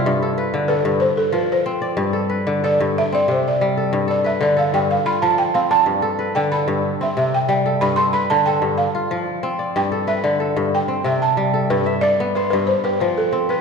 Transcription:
<<
  \new Staff \with { instrumentName = "Balafon" } { \time 12/8 \key g \mixolydian \tempo 4. = 123 r2 b'4 c''8 a'8 b'8 c''4 r8 | r2 d''4 e''8 d''8 c''8 d''4 r8 | r8 d''8 e''8 d''8 f''8 g''8 f''8 b''8 a''8 g''8 f''8 a''8~ | a''4. g''8 b''8 r4 e''8 e''8 g''8 g''4 |
b''8 c'''8 b''8 a''8 g''4 f''2~ f''8 r8 | g''4 e''8 d''8 r4 g''4 e''8 a''4. | b'4 d''4 b'8 b'8 c''8 b'8 c''8 a'4 b'8 | }
  \new Staff \with { instrumentName = "Kora" } { \time 12/8 \key g \mixolydian f'16 r16 a'8 b'4 a'4. r2 d''8~ | d''8 a'8 b'4 a'4. c'4. r8 a'8~ | a'8 a'8 b'4 a'4. f'4. r8 d''8~ | d''8 a'8 b'4 a'4. c'4. r8 a'8~ |
a'8 a'8 b'4 a'4. f'4. r8 d''8~ | d''8 a'8 b'4 a'4. c'4. r8 a'8~ | a'8 e''8 d''4 c''4. g'4. r8 b'8 | }
  \new Staff \with { instrumentName = "Kora" } { \clef bass \time 12/8 \key g \mixolydian g,4 r8 d4 g,8 r4 f4 c'4 | g,4 r8 d4 g,8 r4 c4 g4 | g,4 r8 d4 g,8 r4 f4 c'4 | g,4 r8 d4 g,8 r4 c4 g4 |
g,4 r8 d4 g,8 r4 f4 c'4 | g,4 r8 d4 g,8 r4 c4 g4 | g,4 r8 b4 g,8 r4 f4 c'4 | }
>>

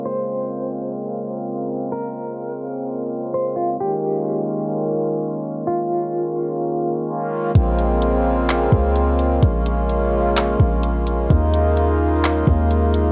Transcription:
<<
  \new Staff \with { instrumentName = "Clean electric guitar" } { \time 4/4 \key bes \dorian \tempo 4 = 128 c''1 | bes'2. c''8 f'8 | g'1 | f'1 |
r1 | r1 | r1 | }
  \new Staff \with { instrumentName = "Harmonium" } { \time 4/4 \key bes \dorian << { f'1~ | f'1~ | f'1~ | f'1 |
f'1~ | f'1~ | f'1 | } \\ { c'1~ | c'1 | des'1~ | des'1 |
c'1 | des'1 | ees'1 | } >> }
  \new Staff \with { instrumentName = "Harmonium" } { \clef bass \time 4/4 \key bes \dorian << { <aes bes>1~ | <aes bes>1 | <aes bes>1~ | <aes bes>1 |
<aes bes>1~ | <aes bes>1~ | <aes bes>1 | } \\ { des1~ | des1 | ees1~ | ees1 |
des1~ | des1 | des1 | } >> }
  \new Staff \with { instrumentName = "808-style bass" } { \clef bass \time 4/4 \key bes \dorian r1 | r1 | r1 | r1 |
bes,,2~ bes,,8 des,4. | bes,,2~ bes,,8 bes,,4. | ees,2~ ees,8 ees,4. | }
  \new DrumStaff \with { instrumentName = "Drums" } \drummode { \time 4/4 r4 r4 r4 r4 | r4 r4 r4 r4 | r4 r4 r4 r4 | r4 r4 r4 r4 |
<hh bd>8 hh8 hh4 <hc hh>8 bd8 hh8 hh8 | <hh bd>8 hh8 hh4 <hc hh>8 bd8 hh8 hh8 | <hh bd>8 hh8 hh4 <hc hh>8 bd8 hh8 hh8 | }
>>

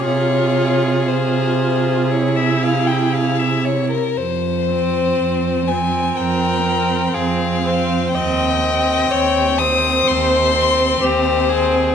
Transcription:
<<
  \new Staff \with { instrumentName = "Violin" } { \time 4/4 \key f \minor \tempo 4 = 61 des''4 c''4 des''16 e''16 f''16 g''16 f''16 e''16 des''16 bes'16 | c''4. aes''8 g''4 f''4 | g''4. ees'''8 c'''4 c''4 | }
  \new Staff \with { instrumentName = "Violin" } { \time 4/4 \key f \minor aes'2.~ aes'8 r8 | r2 bes'4 aes'8 c''8 | ees''4 des''8 c''4. g'8 aes'8 | }
  \new Staff \with { instrumentName = "Viola" } { \time 4/4 \key f \minor f'4 f'4 e'2 | r8 c'4 c'4 c'4 c'8 | c'8 c'4 c'4 c'4 c'8 | }
  \new Staff \with { instrumentName = "Cello" } { \clef bass \time 4/4 \key f \minor c1 | f,4 f,4 f,4 f,4 | ees,4 ees,4 ees,4 ees,4 | }
>>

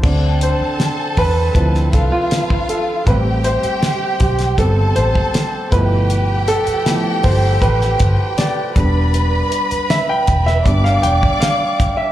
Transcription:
<<
  \new Staff \with { instrumentName = "Vibraphone" } { \time 4/4 \key d \dorian \tempo 4 = 79 d''16 g''2.~ g''8. | r8 e''2.~ e''8 | r1 | r1 | }
  \new Staff \with { instrumentName = "String section" } { \time 4/4 \key d \dorian <a' a''>2~ <a' a''>8 <f' f''>4. | <g' g''>2 <a' a''>4. <g' g''>8~ | <g' g''>2.~ <g' g''>8 <b' b''>8~ | <b' b''>2 <d'' d'''>2 | }
  \new Staff \with { instrumentName = "Grand piano" } { \time 4/4 \key d \dorian r8 c''4 b'4 a'16 f'8. a'8 | b'8 c''4 g'8 a'8 c''4 b'8~ | b'8 a'4 c''8 b'4 d''4 | r4 e''16 g''8 e''8 f''16 g''8 f''8. e''16 | }
  \new Staff \with { instrumentName = "Grand piano" } { \time 4/4 \key d \dorian <d c' d'>2 <f c' e'>8 r4. | <g a c'>2 <g b c'>8 r4 <b, f a e'>8~ | <b, f a e'>4 <f a b e'>8 r2 <g b d'>8~ | <g b d'>2 <g b d'>8 r4. | }
  \new Staff \with { instrumentName = "Fingered electric bass" } { \clef bass \time 4/4 \key d \dorian d,8. r8. e,8 d,8 c,16 r4 r16 | a,,8. r8. b,,8 g,,8 a,,16 r8. g,,8~ | g,,8. r8. g,,8 a,,8 g,,16 r8. e,,8~ | e,,8 r4 e,,8 g,,8 e,,16 r4 r16 | }
  \new DrumStaff \with { instrumentName = "Drums" } \drummode { \time 4/4 <cymc bd>8 hh8 <hh sn>8 <hho bd>8 <hh bd>16 sn16 <hh bd>8 <hh sn>16 bd16 hh8 | <hh bd>8 hh16 hh16 <hh sn>8 <hh bd>16 <hh sn>16 <hh bd>8 hh16 bd16 <hh sn>8 <hh bd>8 | hh8 hh16 hh16 <hh sn>8 <hho bd>8 <hh bd>16 sn16 <hh bd>8 <hh sn>8 <hh bd>8 | hh8 hh16 hh16 <hh sn>8 <hh bd>16 sn16 <hh bd>16 sn16 hh16 bd16 <hh sn>8 <hh bd>8 | }
>>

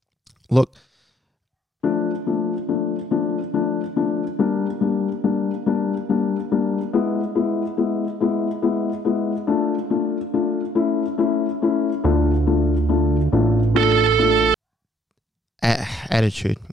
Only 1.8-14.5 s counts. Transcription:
<<
  \new Staff \with { instrumentName = "Lead electric guitar" } { \time 6/8 \key d \minor \tempo 4. = 47 r2. | r2. | r2. | r2. |
r2 a'4 | }
  \new Staff \with { instrumentName = "Felt piano" } { \time 6/8 \key d \minor <f a d'>8 <f a d'>8 <f a d'>8 <f a d'>8 <f a d'>8 <f a d'>8 | <g bes d'>8 <g bes d'>8 <g bes d'>8 <g bes d'>8 <g bes d'>8 <g bes d'>8 | <gis b e'>8 <gis b e'>8 <gis b e'>8 <gis b e'>8 <gis b e'>8 <gis b e'>8 | <a d' f'>8 <a d' f'>8 <a d' f'>8 <a cis' e'>8 <a cis' e'>8 <a cis' e'>8 |
<a d' f'>8 <a d' f'>8 <a d' f'>8 <a d' f'>8 <a d' f'>8 <a d' f'>8 | }
  \new Staff \with { instrumentName = "Analog synth bass" } { \clef bass \time 6/8 \key d \minor r2. | r2. | r2. | r2. |
d,4. a,,4. | }
>>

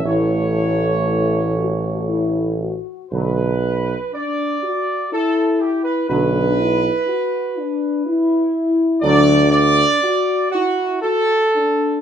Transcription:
<<
  \new Staff \with { instrumentName = "Trumpet section" } { \time 3/4 \key b \minor \tempo 4 = 60 cis''2~ cis''8 r8 | b'4 d''4 a'8 g'16 b'16 | b'2~ b'8 r8 | d''8 d''4 fis'8 a'4 | }
  \new Staff \with { instrumentName = "French horn section" } { \time 3/4 \key b \minor e'4 e'8 fis'8 e'8 fis'8 | r4 d'8 fis'8 e'4 | d'8 e'8 fis'8 d'8 e'4 | d'4 fis'8 e'8 fis'8 d'8 | }
  \new Staff \with { instrumentName = "Trombone section" } { \clef bass \time 3/4 \key b \minor <e a>2~ <e a>8 r8 | <d fis>8 r2 r8 | <d fis>8 r2 r8 | <d fis>8 r2 r8 | }
  \new Staff \with { instrumentName = "Tuba" } { \clef bass \time 3/4 \key b \minor a,,2~ a,,8 r8 | b,,4 r2 | b,,4 r2 | d,4 r2 | }
>>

